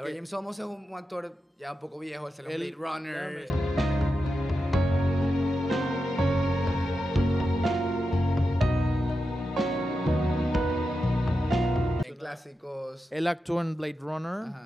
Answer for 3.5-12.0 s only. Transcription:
3.50 3.74 C#2 medium
3.50 4.74 C#3 medium
3.50 8.57 C#3 medium
3.50 4.70 F3 medium
3.50 4.70 G#3 medium
3.50 4.84 G#3 medium
3.50 3.74 C4 medium
3.50 4.25 C#4 medium
3.50 4.75 C#4 medium
3.50 3.76 F4 medium
3.50 4.70 F4 medium
3.50 3.80 C5 loud
3.50 4.74 C#5 medium
3.50 floor tom medium
3.77 4.70 C#2 loud
3.77 4.71 D#4 medium
3.77 4.84 F4 medium
3.77 4.77 D#5 medium
3.77 snare loud
4.01 floor tom medium
4.26 5.22 C#4 medium
4.50 floor tom medium
4.72 6.15 F#1 loud
4.72 8.61 F#2 medium
4.72 8.57 F#3 medium
4.72 5.38 F#3 medium
4.72 8.56 A#3 medium
4.72 5.38 A#3 medium
4.72 5.67 C#4 medium
4.72 8.56 A#4 medium
4.72 5.73 C#5 medium
4.72 kick loud
4.72 floor tom loud
5.22 6.66 C#4 medium
5.70 6.16 C4 medium
5.70 7.64 F#4 medium
5.70 6.20 C5 medium
5.70 snare loud
6.18 7.12 F#1 medium
6.18 7.14 A#3 medium
6.18 7.15 C#4 medium
6.18 7.68 C#5 medium
6.18 floor tom medium
6.67 8.11 C#4 medium
6.67 floor tom medium
7.15 8.09 F#1 medium
7.15 7.60 F#3 medium
7.15 8.71 A#3 medium
7.15 7.60 A#3 soft
7.15 7.60 C#4 medium
7.15 kick medium
7.40 floor tom medium
7.63 8.57 F4 medium
7.63 9.57 F#4 medium
7.63 8.64 F5 medium
7.63 snare loud
8.12 8.58 F#1 medium
8.12 8.71 C#4 medium
8.37 floor tom medium
8.61 10.02 B1 loud
8.61 12.03 B2 medium
8.61 12.03 D#3 medium
8.61 12.03 F#3 medium
8.61 12.03 B3 medium
8.61 9.54 D#4 medium
8.61 12.03 D#4 medium
8.61 9.61 D#5 loud
8.61 kick loud
8.61 floor tom loud
9.09 10.54 D#4 medium
9.56 10.51 C#4 medium
9.56 11.50 F#4 medium
9.56 10.57 C#5 loud
9.56 snare loud
10.06 10.99 D#2 medium
10.06 12.03 F#3 medium
10.06 11.02 B3 medium
10.06 10.54 B3 soft
10.06 12.03 D#4 medium
10.06 floor tom medium
10.54 11.48 B3 medium
10.54 11.99 D#4 medium
10.54 11.54 B4 medium
10.54 kick medium
10.54 floor tom medium
11.03 11.48 B1 medium
11.03 12.03 B3 medium
11.27 floor tom medium
11.51 11.97 B1 loud
11.51 12.03 F4 medium
11.51 12.03 F#4 medium
11.51 12.03 F5 medium
11.51 snare loud
11.76 floor tom medium
11.99 12.03 D#4 medium

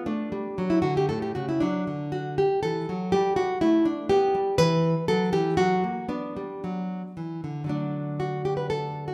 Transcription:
0.06 0.31 A3 medium
0.06 0.69 D4 medium
0.32 0.57 G3 medium
0.58 0.82 F#3 medium
0.70 0.81 E4 medium
0.82 1.08 D3 medium
0.82 0.96 F#4 medium
0.97 1.08 G4 medium
1.09 1.35 A2 medium
1.09 1.22 A4 medium
1.22 1.35 G4 medium
1.35 1.61 C#3 medium
1.35 1.48 F#4 medium
1.49 1.62 E4 medium
1.60 1.87 F#3 medium
1.60 2.11 D4 medium
1.87 2.43 D3 medium
2.12 2.38 F#4 medium
2.38 2.62 G4 medium
2.63 2.88 E3 medium
2.63 3.11 A4 medium
2.89 3.13 F#3 medium
3.12 3.49 G3 medium
3.12 3.36 G4 medium
3.36 3.61 F#4 medium
3.61 3.98 A3 medium
3.61 3.86 E4 medium
3.85 4.09 D4 medium
4.09 4.34 B3 medium
4.09 4.57 G4 loud
4.35 4.58 G3 medium
4.58 4.94 E3 medium
4.58 5.06 B4 loud
5.08 5.32 F#3 medium
5.08 5.32 A4 loud
5.33 5.57 E3 medium
5.33 5.57 G4 loud
5.57 5.82 F#3 medium
5.57 6.07 F#4 loud
5.84 6.08 A#3 medium
6.09 6.34 B3 medium
6.09 7.11 D4 medium
6.37 6.62 G3 medium
6.64 7.02 F#3 medium
7.17 7.41 E3 medium
7.44 7.63 D3 soft
7.64 9.13 D3 soft
7.64 9.14 F#3 soft
7.68 9.14 A3 soft
7.68 8.18 D4 medium
8.20 8.44 F#4 medium
8.45 8.56 G4 medium
8.57 8.69 B4 medium
8.70 9.06 A4 medium
9.08 9.14 F#4 medium

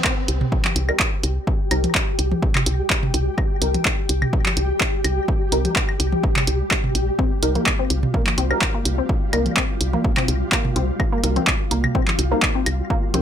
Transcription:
0.00 13.21 G3 medium
0.00 7.21 G4 medium
0.04 kick loud
0.04 clap medium
0.04 high woodblock medium
0.28 0.44 C2 medium
0.28 closed hi-hat medium
0.41 mid tom medium
0.52 kick loud
0.65 clap medium
0.65 high tom medium
0.76 0.91 C2 medium
0.76 closed hi-hat medium
0.89 0.95 G3 medium
0.89 0.95 C4 medium
0.89 0.95 D#4 medium
0.89 0.95 A#4 medium
0.89 high woodblock medium
1.00 kick loud
1.00 clap loud
1.23 1.39 C2 loud
1.23 closed hi-hat medium
1.47 kick loud
1.71 1.87 C2 loud
1.71 1.78 G3 medium
1.71 1.78 C4 medium
1.71 1.78 D#4 medium
1.71 1.78 A#4 medium
1.71 closed hi-hat medium
1.71 high woodblock medium
1.84 closed hi-hat soft
1.84 high tom medium
1.95 kick loud
1.95 clap loud
2.19 2.34 C2 medium
2.19 closed hi-hat medium
2.32 high tom medium
2.42 kick loud
2.55 clap medium
2.55 mid tom medium
2.55 high woodblock medium
2.66 2.82 C2 loud
2.66 closed hi-hat medium
2.90 kick loud
2.90 clap loud
3.03 mid tom medium
3.14 3.29 C2 loud
3.14 closed hi-hat medium
3.38 kick loud
3.38 high woodblock medium
3.62 3.77 C2 medium
3.62 3.69 G3 medium
3.62 3.69 C4 medium
3.62 3.69 D#4 medium
3.62 3.69 A#4 medium
3.62 closed hi-hat loud
3.74 closed hi-hat soft
3.74 high tom medium
3.85 kick loud
3.85 clap medium
4.09 4.25 C2 loud
4.09 closed hi-hat medium
4.22 mid tom medium
4.22 high woodblock medium
4.33 kick loud
4.46 clap medium
4.46 high tom medium
4.57 4.72 C2 medium
4.57 closed hi-hat medium
4.81 kick loud
4.81 clap medium
5.04 5.20 C2 loud
5.04 closed hi-hat medium
5.04 high woodblock medium
5.28 kick loud
5.52 5.68 C2 loud
5.52 5.59 G3 medium
5.52 5.59 C4 medium
5.52 5.59 D#4 medium
5.52 5.59 A#4 medium
5.52 closed hi-hat medium
5.65 closed hi-hat soft
5.65 high tom medium
5.76 kick loud
5.76 clap medium
5.89 high woodblock medium
6.00 6.15 C2 loud
6.00 closed hi-hat loud
6.12 high tom medium
6.24 kick loud
6.36 clap medium
6.36 mid tom medium
6.47 6.63 C2 medium
6.47 closed hi-hat medium
6.71 kick loud
6.71 clap medium
6.71 high woodblock medium
6.84 mid tom medium
6.95 7.10 A#1 medium
6.95 closed hi-hat medium
7.19 7.24 C4 medium
7.19 13.21 F4 medium
7.19 kick loud
7.43 7.58 C2 medium
7.43 7.50 G3 medium
7.43 7.50 C4 medium
7.43 7.50 D#4 medium
7.43 7.50 A#4 medium
7.43 closed hi-hat medium
7.55 7.62 A#3 medium
7.55 closed hi-hat soft
7.55 high tom medium
7.66 kick loud
7.66 clap medium
7.66 high woodblock medium
7.79 7.83 C4 medium
7.90 8.06 C2 medium
7.90 closed hi-hat medium
8.03 mid tom medium
8.14 8.21 A#3 medium
8.14 kick loud
8.27 clap medium
8.27 high tom medium
8.38 8.53 C2 medium
8.38 8.43 C4 medium
8.38 closed hi-hat medium
8.51 8.57 G3 medium
8.51 8.57 C4 medium
8.51 8.57 D#4 medium
8.51 8.57 A#4 loud
8.51 high woodblock medium
8.62 kick loud
8.62 clap medium
8.74 8.81 A#3 medium
8.85 9.01 C2 loud
8.85 closed hi-hat medium
8.98 9.02 C4 medium
9.09 kick loud
9.33 9.49 C2 loud
9.33 9.40 G3 medium
9.33 9.40 A#3 medium
9.33 9.40 C4 medium
9.33 9.40 D#4 medium
9.33 9.40 A#4 medium
9.33 closed hi-hat medium
9.33 high woodblock medium
9.46 closed hi-hat soft
9.46 high tom medium
9.57 9.62 C4 medium
9.57 kick loud
9.57 clap medium
9.81 9.96 C2 medium
9.81 closed hi-hat medium
9.93 10.00 A#3 medium
9.93 high tom medium
10.04 kick loud
10.17 10.21 C4 medium
10.17 clap medium
10.17 mid tom medium
10.17 high woodblock medium
10.28 10.44 C2 medium
10.28 closed hi-hat medium
10.52 10.59 A#3 medium
10.52 kick loud
10.52 clap medium
10.65 mid tom medium
10.76 10.91 C2 loud
10.76 10.81 C4 medium
10.76 closed hi-hat medium
11.00 kick loud
11.00 high woodblock medium
11.12 11.19 A#3 medium
11.23 11.39 C2 loud
11.23 11.31 G3 medium
11.23 11.31 C4 medium
11.23 11.31 D#4 medium
11.23 11.31 A#4 medium
11.23 closed hi-hat medium
11.36 11.40 C4 medium
11.36 closed hi-hat soft
11.36 high tom medium
11.47 kick loud
11.47 clap medium
11.71 11.87 C2 loud
11.71 11.78 A#3 medium
11.71 closed hi-hat medium
11.84 mid tom medium
11.84 high woodblock medium
11.95 12.00 C4 medium
11.95 kick loud
12.08 clap medium
12.08 high tom soft
12.19 12.34 C2 loud
12.19 closed hi-hat medium
12.31 12.38 G3 medium
12.31 12.38 A#3 medium
12.31 12.38 C4 medium
12.31 12.38 D#4 medium
12.31 12.38 A#4 medium
12.43 kick loud
12.43 clap medium
12.55 12.59 C4 medium
12.66 12.82 C2 loud
12.66 closed hi-hat medium
12.66 high woodblock medium
12.90 12.97 A#3 medium
12.90 kick loud
13.14 13.21 C2 loud
13.14 13.21 G3 medium
13.14 13.19 C4 medium
13.14 13.21 C4 medium
13.14 13.21 D#4 medium
13.14 13.21 A#4 medium
13.14 closed hi-hat medium
13.14 high tom medium

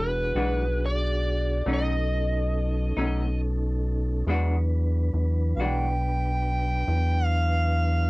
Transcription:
0.00 0.33 E1 medium
0.00 1.63 D4 medium
0.00 1.64 F#4 medium
0.00 1.64 G#4 medium
0.00 0.85 B4 medium
0.35 1.62 B1 medium
0.35 0.63 E3 medium
0.35 0.63 G#3 medium
0.35 0.63 D4 medium
0.35 0.62 F#4 medium
0.86 1.72 D5 medium
1.66 2.93 B1 medium
1.66 1.93 B2 medium
1.66 1.93 A3 medium
1.66 1.93 C#4 medium
1.66 4.26 C#4 medium
1.66 4.25 D#4 medium
1.66 1.94 D#4 medium
1.66 4.25 A4 medium
1.74 3.40 D#5 medium
2.97 4.24 B1 loud
2.97 3.24 B2 medium
2.97 3.24 A3 medium
2.97 3.24 C#4 medium
2.97 3.23 D#4 medium
4.27 5.10 E2 medium
4.27 4.54 E3 medium
4.27 8.09 F#3 medium
4.27 4.54 G#3 medium
4.27 4.55 D4 medium
4.27 8.09 D4 medium
4.27 4.55 F#4 medium
4.27 8.09 B4 medium
5.14 5.54 E2 medium
5.57 6.84 B1 medium
5.57 5.86 D4 medium
5.57 5.85 F#4 medium
5.57 7.26 G5 loud
5.61 5.86 E3 medium
5.61 5.86 G#3 medium
6.88 8.09 E2 loud
7.26 8.09 F5 loud

